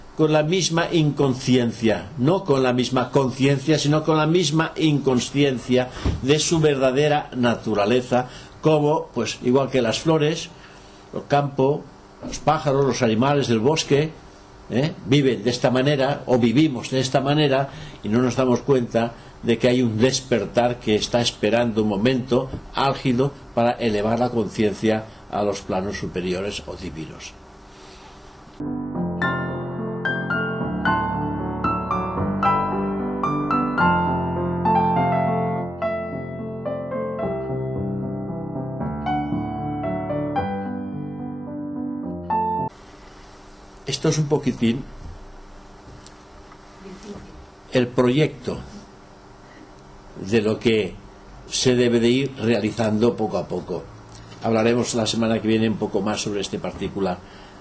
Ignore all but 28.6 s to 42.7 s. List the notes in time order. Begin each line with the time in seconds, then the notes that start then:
Already playing: G1 G2 D3 G3 B3 B5 D6 G6
28.66 B3
28.95 F1 F2
29.22 C3 C6 F6 A6
29.50 F3
29.78 A3
30.05 C3 G6
30.30 A3 F6
30.60 D1 D2
30.85 A2 A5 C6 F#6
31.13 D3
31.39 F#3
31.64 A2 E6
31.91 F#3 D6
32.17 G1 G2
32.43 D3 G5 B5 E6
32.72 G3
32.99 B3
33.23 D3 D6
33.51 B3 E6
33.78 F1 F2 A5 C6 F6
34.07 C3
34.36 F3
34.65 A3 A5
34.75 G5
34.96 C3 F5
35.12 E5
35.27 A3
35.56 F2
35.82 A3 E5
36.12 C3
36.39 A3
36.65 C4 D5
36.91 A3 C5
37.19 G4 E5
37.23 C2
37.49 C3
37.76 G2
38.02 C3
38.28 E3
38.55 C3
38.80 D2
39.06 D3 F#5
39.32 A2
39.58 D3
39.83 F#3 E5
40.09 D3 D5
40.36 G2 B4 G5
40.65 B3
40.92 D3
41.19 B3
41.47 D4
41.76 B3
42.03 F2
42.30 A3 A5
42.59 C3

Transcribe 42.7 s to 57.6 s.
Esto es un poquitín el proyecto de lo que se debe de ir realizando poco a poco. Hablaremos la semana que viene un poco más sobre este particular.